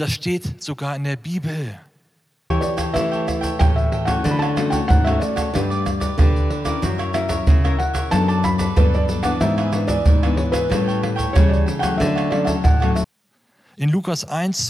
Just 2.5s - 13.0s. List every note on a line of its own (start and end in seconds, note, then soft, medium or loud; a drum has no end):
2.50 2.92 E3 medium
2.50 2.90 E4 medium
2.50 2.90 G4 medium
2.50 2.78 A4 medium
2.50 2.77 C#5 medium
2.50 2.90 C#5 medium
2.50 2.75 G5 medium
2.61 2.68 D5 medium
2.61 pandeiro medium
2.61 shaker medium
2.77 2.94 A4 medium
2.77 2.93 C#5 medium
2.77 2.93 G5 medium
2.77 pandeiro medium
2.77 tamborim medium
2.77 shaker medium
2.77 surdo soft
2.94 3.50 E3 medium
2.94 3.57 A3 medium
2.94 3.37 E4 medium
2.94 3.10 G4 soft
2.94 3.38 G4 medium
2.94 3.11 A4 soft
2.94 3.11 C#5 medium
2.94 3.38 C#5 medium
2.94 3.61 E5 loud
2.94 3.10 G5 medium
2.94 pandeiro medium
2.94 tamborim medium
2.94 shaker medium
2.94 surdo medium
3.12 3.27 A4 medium
3.12 3.27 C#5 medium
3.12 3.26 G5 medium
3.12 pandeiro soft
3.12 shaker soft
3.27 muted cavaquinho stroke soft
3.27 pandeiro medium
3.27 tamborim medium
3.27 shaker medium
3.27 surdo soft
3.41 3.58 A4 medium
3.41 3.58 C#5 medium
3.41 3.57 G5 medium
3.41 pandeiro medium
3.41 shaker medium
3.41 surdo soft
3.59 4.15 A2 medium
3.59 4.21 E3 medium
3.59 4.03 E4 medium
3.59 3.91 G4 medium
3.59 4.03 G4 medium
3.59 3.91 A4 medium
3.59 3.91 C#5 medium
3.59 4.04 C#5 medium
3.59 3.64 G5 loud
3.59 3.92 G5 medium
3.59 pandeiro medium
3.59 tamborim medium
3.59 shaker medium
3.59 surdo loud
3.76 4.06 E5 medium
3.76 pandeiro soft
3.76 shaker soft
3.92 4.07 G4 soft
3.92 4.07 A4 medium
3.92 4.07 C#5 soft
3.92 4.05 G5 medium
3.92 pandeiro medium
4.05 4.51 A3 medium
4.05 4.51 C#4 medium
4.05 4.51 F#4 medium
4.05 4.23 A4 medium
4.05 4.23 C#5 medium
4.05 4.30 F#5 medium
4.05 4.22 G5 medium
4.05 pandeiro medium
4.05 tamborim medium
4.05 shaker medium
4.05 surdo soft
4.25 4.86 D3 medium
4.25 4.40 D4 soft
4.25 4.40 A4 medium
4.25 4.40 C#5 medium
4.25 4.40 F#5 soft
4.25 pandeiro medium
4.25 shaker medium
4.25 surdo medium
4.31 4.39 B5 medium
4.39 4.56 F#5 medium
4.39 4.46 A5 loud
4.39 pandeiro soft
4.39 tamborim medium
4.39 shaker soft
4.43 4.57 A4 medium
4.43 4.57 C#5 medium
4.57 5.00 A3 medium
4.57 5.01 C#4 medium
4.57 5.01 F#4 medium
4.57 pandeiro medium
4.57 tamborim medium
4.57 shaker medium
4.70 4.88 A4 medium
4.70 4.88 C#5 medium
4.70 4.87 F#5 medium
4.70 4.75 G5 medium
4.70 pandeiro medium
4.70 shaker medium
4.70 surdo soft
4.88 5.16 G#2 medium
4.88 5.04 D4 medium
4.88 5.04 A4 medium
4.88 5.05 C#5 medium
4.88 5.05 F#5 loud
4.88 5.05 F#5 medium
4.88 pandeiro medium
4.88 shaker medium
4.88 surdo loud
5.04 5.49 A3 medium
5.04 5.50 C#4 medium
5.04 5.50 F#4 medium
5.04 5.37 A4 medium
5.04 5.36 C#5 medium
5.04 5.20 E5 loud
5.04 5.35 F#5 medium
5.04 pandeiro soft
5.04 tamborim medium
5.04 shaker soft
5.20 6.46 D5 medium
5.20 pandeiro medium
5.20 shaker medium
5.36 5.53 A4 medium
5.36 5.52 C#5 medium
5.36 5.52 F#5 medium
5.36 pandeiro medium
5.36 tamborim medium
5.36 shaker medium
5.36 surdo soft
5.54 6.09 G2 loud
5.54 6.16 G3 medium
5.54 5.69 D4 soft
5.54 5.96 D4 medium
5.54 5.69 G4 medium
5.54 5.96 G4 medium
5.54 5.70 B4 medium
5.54 5.96 B4 medium
5.54 5.69 D5 soft
5.54 pandeiro medium
5.54 tamborim medium
5.54 shaker medium
5.54 surdo medium
5.70 5.84 G4 soft
5.70 5.85 B4 medium
5.70 5.85 D5 medium
5.70 pandeiro soft
5.70 shaker soft
5.85 muted cavaquinho stroke soft
5.85 pandeiro medium
5.85 tamborim medium
5.85 shaker medium
5.85 surdo soft
6.00 6.17 G4 medium
6.00 6.17 B4 medium
6.00 6.16 D5 medium
6.00 pandeiro medium
6.00 shaker medium
6.00 surdo soft
6.19 6.80 D3 medium
6.19 6.49 D4 medium
6.19 6.50 G4 medium
6.19 6.49 G4 medium
6.19 6.50 B4 medium
6.19 6.51 B4 medium
6.19 6.51 D5 medium
6.19 pandeiro medium
6.19 tamborim medium
6.19 shaker medium
6.19 surdo loud
6.36 pandeiro soft
6.36 shaker soft
6.50 6.66 D4 soft
6.50 6.66 G4 medium
6.50 6.65 B4 medium
6.50 6.64 D5 soft
6.50 pandeiro medium
6.65 7.10 C#4 medium
6.65 7.10 E4 medium
6.65 6.82 G4 medium
6.65 7.10 A#4 medium
6.65 6.81 B4 medium
6.65 6.81 D5 medium
6.65 pandeiro medium
6.65 tamborim medium
6.65 shaker medium
6.65 surdo soft
6.82 7.38 F#2 loud
6.82 7.45 F#3 medium
6.82 6.98 F#4 soft
6.82 6.98 A#4 soft
6.82 6.98 C#5 medium
6.82 6.97 E5 medium
6.82 pandeiro medium
6.82 shaker medium
6.82 surdo medium
6.98 7.13 A#4 medium
6.98 7.13 C#5 medium
6.98 7.13 E5 medium
6.98 pandeiro soft
6.98 tamborim medium
6.98 shaker soft
7.13 7.58 C#4 medium
7.13 7.59 E4 medium
7.13 7.59 A#4 medium
7.13 7.81 E5 loud
7.13 muted cavaquinho stroke soft
7.13 pandeiro medium
7.13 tamborim medium
7.13 shaker medium
7.29 7.46 A#4 medium
7.29 7.46 C#5 medium
7.29 7.45 E5 medium
7.29 pandeiro medium
7.29 shaker medium
7.29 surdo soft
7.47 8.10 C#3 medium
7.47 7.63 F#4 soft
7.47 7.63 A#4 medium
7.47 7.63 C#5 medium
7.47 7.63 E5 medium
7.47 pandeiro medium
7.47 shaker medium
7.47 surdo loud
7.64 8.08 C#4 medium
7.64 8.08 E4 medium
7.64 8.08 A#4 medium
7.64 7.95 A#4 medium
7.64 7.93 C#5 medium
7.64 7.92 E5 medium
7.64 pandeiro soft
7.64 tamborim medium
7.64 shaker soft
7.79 8.09 F#5 medium
7.79 pandeiro medium
7.93 8.11 A#4 medium
7.93 8.10 C#5 medium
7.93 8.10 E5 medium
7.93 pandeiro medium
7.93 tamborim medium
7.93 shaker medium
7.93 surdo soft
8.11 8.67 F#2 medium
8.11 8.74 F#3 medium
8.11 8.54 B3 medium
8.11 8.27 D4 medium
8.11 8.54 D4 medium
8.11 8.27 A4 soft
8.11 8.55 A4 medium
8.11 8.28 B4 medium
8.11 8.28 D5 medium
8.11 8.27 A5 loud
8.11 pandeiro medium
8.11 tamborim medium
8.11 shaker medium
8.11 surdo medium
8.28 8.43 A4 medium
8.28 8.43 B4 medium
8.28 8.44 D5 medium
8.28 8.44 A5 medium
8.28 pandeiro soft
8.28 shaker soft
8.44 8.75 B5 loud
8.44 muted cavaquinho stroke soft
8.44 pandeiro medium
8.44 tamborim medium
8.44 shaker medium
8.44 surdo soft
8.58 8.76 A4 medium
8.58 8.75 B4 medium
8.58 8.74 D5 medium
8.58 pandeiro medium
8.58 shaker medium
8.58 surdo soft
8.76 9.32 G2 loud
8.76 9.24 F#3 medium
8.76 9.08 B3 medium
8.76 9.08 D4 medium
8.76 9.08 A4 medium
8.76 8.92 B4 medium
8.76 9.09 B4 medium
8.76 9.09 D5 medium
8.76 pandeiro medium
8.76 tamborim medium
8.76 shaker medium
8.76 surdo loud
8.94 9.02 D5 loud
8.94 pandeiro soft
8.94 shaker soft
9.09 9.24 D4 soft
9.09 9.24 A4 medium
9.09 9.24 B4 medium
9.09 9.23 D5 medium
9.09 pandeiro medium
9.09 shaker medium
9.23 9.68 E3 medium
9.23 9.69 B3 medium
9.23 9.69 D4 medium
9.23 9.41 A4 medium
9.23 9.40 B4 medium
9.23 9.40 D5 medium
9.23 9.28 F#5 loud
9.23 pandeiro medium
9.23 tamborim medium
9.23 shaker medium
9.23 surdo soft
9.41 10.04 G#2 medium
9.41 9.57 D4 medium
9.41 9.57 G#4 medium
9.41 9.57 B4 medium
9.41 9.86 E5 loud
9.41 9.57 E5 medium
9.41 pandeiro medium
9.41 shaker medium
9.41 surdo medium
9.58 9.72 G#4 medium
9.58 9.73 B4 medium
9.58 9.73 E5 medium
9.58 pandeiro soft
9.58 tamborim medium
9.58 shaker soft
9.73 10.05 E3 medium
9.73 10.05 B3 medium
9.73 10.05 D4 medium
9.73 muted cavaquinho stroke soft
9.73 pandeiro medium
9.73 tamborim medium
9.73 shaker medium
9.88 10.05 G#4 medium
9.88 10.05 B4 medium
9.88 10.34 D5 medium
9.88 10.04 E5 medium
9.88 pandeiro medium
9.88 shaker medium
9.88 surdo soft
10.06 10.68 G#2 medium
10.06 10.21 D4 medium
10.06 10.22 G#4 medium
10.06 10.22 B4 medium
10.06 10.22 E5 medium
10.06 pandeiro medium
10.06 shaker medium
10.06 surdo loud
10.23 10.67 E3 medium
10.23 10.67 B3 medium
10.23 10.67 D4 medium
10.23 10.54 G#4 medium
10.23 10.53 B4 medium
10.23 10.51 E5 medium
10.23 pandeiro soft
10.23 tamborim medium
10.23 shaker soft
10.37 10.42 C#5 medium
10.37 pandeiro medium
10.52 10.70 G#4 medium
10.52 11.37 B4 loud
10.52 10.69 B4 medium
10.52 10.69 E5 medium
10.52 pandeiro medium
10.52 tamborim medium
10.52 shaker medium
10.52 surdo soft
10.71 11.33 A2 medium
10.71 11.13 G3 medium
10.71 11.13 C#4 medium
10.71 11.14 E4 medium
10.71 10.86 G4 medium
10.71 10.86 A4 medium
10.71 10.86 C#5 medium
10.71 10.86 G5 medium
10.71 pandeiro medium
10.71 tamborim medium
10.71 shaker medium
10.71 surdo medium
10.87 11.01 A4 medium
10.87 11.02 C#5 medium
10.87 11.02 G5 medium
10.87 pandeiro soft
10.87 shaker soft
11.02 muted cavaquinho stroke soft
11.02 pandeiro medium
11.02 tamborim medium
11.16 11.34 A4 medium
11.16 11.33 C#5 medium
11.16 11.33 G5 medium
11.16 pandeiro medium
11.16 shaker medium
11.16 surdo soft
11.33 11.90 C#3 loud
11.33 11.97 E3 medium
11.33 11.66 G3 medium
11.33 11.67 C#4 medium
11.33 11.65 G4 medium
11.33 11.65 A4 medium
11.33 11.49 C#5 loud
11.33 11.66 C#5 medium
11.33 11.67 G5 medium
11.33 pandeiro medium
11.33 tamborim medium
11.33 shaker medium
11.33 surdo loud
11.37 11.67 E4 medium
11.49 11.57 D5 medium
11.53 pandeiro soft
11.53 shaker soft
11.66 11.82 G4 soft
11.66 11.81 A4 soft
11.66 11.80 C#5 medium
11.66 11.79 G5 soft
11.66 pandeiro medium
11.66 shaker medium
11.79 11.98 A4 medium
11.79 11.97 C#5 medium
11.79 11.98 F#5 medium
11.79 11.97 G5 medium
11.79 pandeiro medium
11.79 tamborim medium
11.79 shaker medium
11.79 surdo soft
11.83 12.27 F#3 medium
11.83 12.27 A3 medium
11.83 12.27 C#4 medium
11.97 12.62 D3 medium
11.97 12.14 D4 medium
11.97 12.15 A4 medium
11.97 12.15 C#5 medium
11.97 12.32 E5 medium
11.97 12.14 F#5 medium
11.97 pandeiro medium
11.97 shaker medium
11.97 surdo medium
12.15 12.29 A4 medium
12.15 12.29 C#5 medium
12.15 12.30 F#5 medium
12.15 pandeiro soft
12.15 tamborim medium
12.15 shaker soft
12.30 12.63 F#3 soft
12.30 12.63 A3 medium
12.30 12.63 C#4 medium
12.30 12.48 D5 medium
12.30 muted cavaquinho stroke soft
12.30 pandeiro medium
12.30 tamborim medium
12.45 12.62 A4 medium
12.45 12.62 C#5 medium
12.45 12.50 E5 medium
12.45 12.62 F#5 medium
12.45 pandeiro medium
12.45 shaker medium
12.45 surdo soft
12.62 13.04 A2 medium
12.62 12.78 D4 soft
12.62 12.79 A4 medium
12.62 12.79 C#5 soft
12.62 12.98 F#5 medium
12.62 12.79 F#5 medium
12.62 pandeiro medium
12.62 shaker medium
12.62 surdo loud
12.80 13.04 F#3 medium
12.80 13.04 A3 medium
12.80 13.04 A4 medium
12.80 13.04 C#5 medium
12.80 13.04 F#5 medium
12.80 pandeiro soft
12.80 tamborim medium
12.80 shaker soft
12.84 13.04 C#4 medium
12.96 13.01 E5 medium
12.96 pandeiro medium
12.96 shaker medium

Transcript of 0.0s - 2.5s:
das steht sogar in der Bibel.